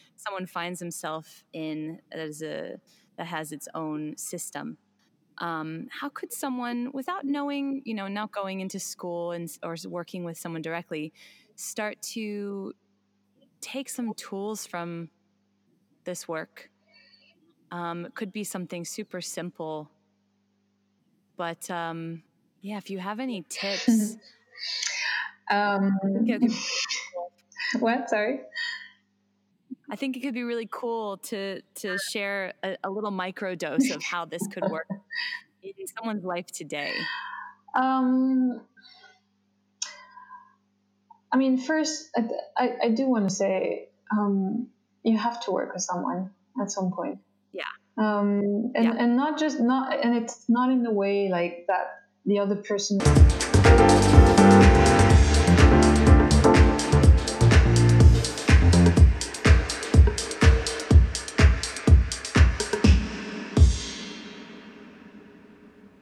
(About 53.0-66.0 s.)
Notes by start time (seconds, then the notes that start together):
53.05 D2, closed hi-hat, shaker
53.16 kick, shaker
53.29 snare, closed hi-hat
53.40 clap, open hi-hat, shaker
53.53 G1, cross-stick, snare, closed hi-hat, shaker
53.64 G2 A#3 C4 F4 G4 A#4, kick, snare, clap, shaker
53.66 shaker
53.78 G1 G2 A#3 C4 F4 G4 A4, closed hi-hat
53.89 snare, open hi-hat, shaker
53.96 snare, shaker
54.02 snare, closed hi-hat, shaker
54.07 snare, shaker
54.13 G2 A#3 C4 F4 G4 A4, kick, open hi-hat, shaker
54.26 snare, closed hi-hat
54.37 G2 A#3 C4 F4 G4 A4, open hi-hat, shaker
54.50 snare, open hi-hat, shaker
54.62 kick, snare, clap, shaker
54.75 D2, closed hi-hat
54.86 cross-stick, open hi-hat, shaker
54.99 G1, cross-stick, closed hi-hat, shaker
55.10 D2, kick, closed hi-hat, crash, shaker
55.34 open hi-hat, shaker
55.47 F2, closed hi-hat
55.58 D3 A3 C4 D4 F4 A4, kick, snare, clap, closed hi-hat, shaker
55.71 D2 D3 A3 C4 D4 F4 G4
55.83 open hi-hat, shaker
55.95 snare, closed hi-hat
56.07 D3 A3 C4 D4 F4 C5, kick, closed hi-hat, shaker
56.20 cross-stick
56.30 D2, snare, open hi-hat, shaker
56.44 D3 A3 C4 D4 F4 A4, closed hi-hat
56.55 kick, snare, clap, closed hi-hat, shaker
56.79 snare, open hi-hat, shaker
56.92 D2, closed hi-hat
57.03 kick, closed hi-hat, shaker
57.17 snare
57.27 open hi-hat, shaker
57.41 A#1, snare, closed hi-hat
57.51 kick, snare, clap, closed hi-hat, shaker
57.65 A#1
57.76 open hi-hat, shaker
57.89 closed hi-hat
58.00 kick, closed hi-hat, open hi-hat
58.14 snare
58.24 open hi-hat, shaker
58.38 snare, open hi-hat
58.49 kick, snare, clap, closed hi-hat, shaker
58.62 F1
58.73 F2, cross-stick, open hi-hat, shaker
58.86 cross-stick, closed hi-hat
58.97 kick, closed hi-hat, shaker
59.21 open hi-hat, shaker
59.34 closed hi-hat
59.45 kick, snare, clap, closed hi-hat, shaker
59.69 open hi-hat, shaker
59.83 snare, closed hi-hat
59.94 kick, closed hi-hat, shaker
60.07 cross-stick
60.18 snare, open hi-hat, shaker
60.31 closed hi-hat
60.41 kick, snare, clap, closed hi-hat, shaker
60.67 snare, open hi-hat, shaker
60.80 closed hi-hat
60.91 kick, closed hi-hat
61.15 open hi-hat
61.28 closed hi-hat
61.39 kick, clap, closed hi-hat
61.63 open hi-hat
61.76 closed hi-hat
61.87 kick, closed hi-hat
62.12 open hi-hat
62.25 open hi-hat
62.36 kick, clap, closed hi-hat
62.60 cross-stick, open hi-hat
62.73 cross-stick, closed hi-hat
62.84 kick, snare
63.57 kick, crash